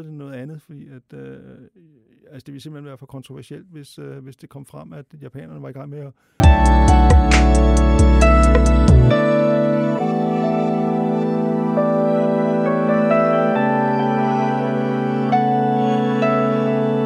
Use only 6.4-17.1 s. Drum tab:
HH |x-x-x-x-x-x-x-x-|x-x-x-x---------|----------------|----------------|
CP |--------x-------|----------------|----------------|----------------|
SD |------r---------|---r------------|----------------|----------------|
BD |o-----o---------|------o---------|----------------|----------------|

HH |----------------|----------------|
CP |----------------|----------------|
SD |----------------|----------------|
BD |----------------|----------------|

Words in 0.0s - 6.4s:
det noget andet, fordi at, øh, øh altså det ville simpelthen være for kontroversielt, hvis, øh, hvis det kom frem, at japanerne var i gang med at